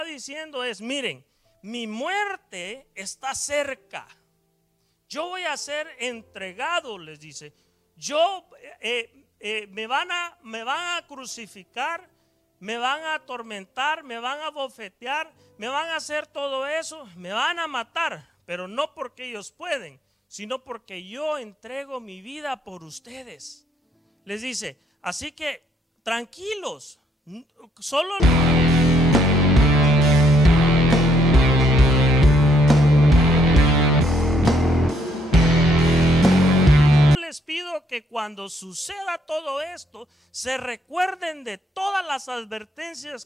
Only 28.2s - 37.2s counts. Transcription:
28.22 picked electric bass E1, distorted electric guitar E2, kick, open hi-hat
28.68 open hi-hat
29.11 picked electric bass F#1, distorted electric guitar F#2, snare, open hi-hat
29.56 picked electric bass D2, distorted electric guitar D3, kick, open hi-hat
29.82 snare
30.02 open hi-hat
30.45 picked electric bass E1, distorted electric guitar E2, kick, open hi-hat
30.90 snare, open hi-hat
31.34 picked electric bass C2, distorted electric guitar C3, kick, open hi-hat
31.59 snare
31.79 kick, open hi-hat
32.22 picked electric bass D2, distorted electric guitar D3, kick, open hi-hat
32.68 snare, open hi-hat
33.10 picked electric bass E1, distorted electric guitar E2, kick, open hi-hat
33.54 picked electric bass D2, distorted electric guitar D3, kick, open hi-hat
34.00 picked electric bass E1, distorted electric guitar E2, open hi-hat
34.44 picked electric bass E1, distorted electric guitar E2, snare, open hi-hat
34.89 open hi-hat
35.33 picked electric bass E1, distorted electric guitar E2, kick, crash
35.78 open hi-hat
36.22 picked electric bass F#1, distorted electric guitar F#2, snare, open hi-hat
36.67 picked electric bass D2, distorted electric guitar D3, kick, open hi-hat
36.92 snare
37.11 open hi-hat

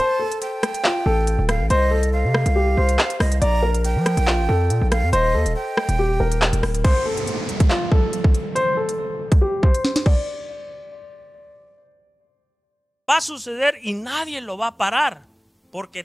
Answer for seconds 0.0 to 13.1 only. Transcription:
0.00 grand piano C5, flute A5
0.20 grand piano A4
0.32 closed hi-hat
0.42 flute G5, closed hi-hat
0.63 cross-stick, closed hi-hat
0.74 closed hi-hat
0.84 grand piano F4, clap
1.06 808-style bass A1, grand piano A4
1.27 closed hi-hat
1.39 808-style bass D1
1.49 flute F5, cross-stick, closed hi-hat
1.60 808-style bass A1
1.69 808-style bass C2, grand piano C5, flute D#5, closed hi-hat
1.91 grand piano A4
2.03 closed hi-hat
2.13 flute F5
2.24 808-style bass C3
2.34 cross-stick
2.46 808-style bass C2, closed hi-hat
2.56 grand piano G4
2.77 808-style bass C2, grand piano C5
2.89 closed hi-hat
2.99 clap
3.10 closed hi-hat
3.20 808-style bass C2, flute D#5, cross-stick, open hi-hat
3.32 closed hi-hat
3.42 808-style bass A#1, grand piano D5, flute A#5, closed hi-hat
3.63 grand piano A#4
3.74 closed hi-hat
3.84 flute G5, closed hi-hat
3.96 808-style bass F3
4.06 cross-stick, closed hi-hat
4.17 808-style bass A#1, closed hi-hat
4.27 grand piano F4, clap
4.39 808-style bass A1
4.48 808-style bass F2, grand piano A4
4.70 808-style bass A#2, closed hi-hat
4.81 808-style bass A#1
4.92 flute F5, cross-stick, closed hi-hat
5.03 808-style bass F2
5.13 808-style bass D#1, grand piano C5, flute D#5, closed hi-hat
5.34 808-style bass D#2, grand piano A4
5.46 808-style bass D#1, closed hi-hat
5.56 flute G5
5.77 cross-stick
5.89 808-style bass D#1, closed hi-hat
5.99 grand piano G4
6.20 808-style bass D#1, grand piano A#4
6.32 closed hi-hat
6.42 clap
6.53 808-style bass D#1, closed hi-hat
6.63 808-style bass D1, cross-stick, open hi-hat
6.75 closed hi-hat
6.84 grand piano C5, kick, closed hi-hat, crash, downlifter
7.06 grand piano A4
7.17 closed hi-hat
7.27 closed hi-hat
7.49 closed hi-hat
7.60 kick, closed hi-hat
7.70 grand piano F4, clap
7.91 grand piano A4, kick
8.13 closed hi-hat
8.24 kick
8.34 closed hi-hat
8.55 grand piano C5, closed hi-hat
8.77 grand piano A4
8.89 closed hi-hat
9.32 kick, closed hi-hat
9.41 grand piano G4
9.63 grand piano C5, kick
9.74 closed hi-hat
9.85 snare
9.96 snare, closed hi-hat
10.06 grand piano D5, kick, crash

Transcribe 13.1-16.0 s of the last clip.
va a suceder y nadie lo va a parar, porque